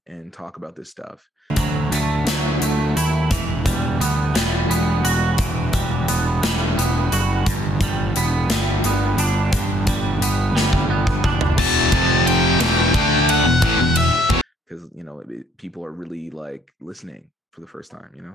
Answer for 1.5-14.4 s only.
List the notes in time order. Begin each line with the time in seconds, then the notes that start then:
Already playing: D3 A3 E4
1.56 D2 F#3, kick, closed hi-hat
1.91 D2 A3, closed hi-hat
2.26 D2 F#3, snare, closed hi-hat
2.61 D2 A3, closed hi-hat
2.96 D#2 E4, closed hi-hat
3.30 E1 E3, kick, closed hi-hat
3.65 E1 G3, kick, closed hi-hat
4.00 D2 B3, closed hi-hat
4.35 E1 G3, snare, closed hi-hat
4.68 E1 B3, closed hi-hat
5.03 E1 F#4, closed hi-hat
5.38 E1 E3, kick, closed hi-hat
5.73 E1 G3, kick, closed hi-hat
6.08 E1 B3, closed hi-hat
6.43 E1 G3, snare, closed hi-hat
6.77 E1 B3, closed hi-hat
7.11 F#1 F#4, closed hi-hat
7.46 G1 G2, kick, closed hi-hat
7.80 G1 G3, kick, closed hi-hat
8.15 E1 B3, closed hi-hat
8.48 G1 G3, snare, closed hi-hat
8.83 G1 B3, closed hi-hat
9.17 G1 D4, closed hi-hat
9.52 G1 G2, kick, closed hi-hat
9.87 G1 G3, kick, closed hi-hat
10.19 G1 B3, closed hi-hat
10.53 G1 G3, snare
10.73 kick
10.87 G1 B3
11.07 kick
11.24 F#1 D4, kick
11.41 floor tom
11.57 E1 E2 B2 E3 A5, kick, crash
11.91 F1 F2 C3 F3, kick, ride
12.27 G5, ride
12.60 E1 E2 B2 E3, snare, ride
12.93 D2 D3 A3 D4, kick, ride
13.29 F#5, ride
13.44 E1 E2 B2
13.62 A1 A2 E3, kick, ride
13.77 E1 E2 B2
13.96 E5, ride
14.29 E1 E2 B2 E3 C#5, kick, ride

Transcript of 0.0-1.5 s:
and talk about this stuff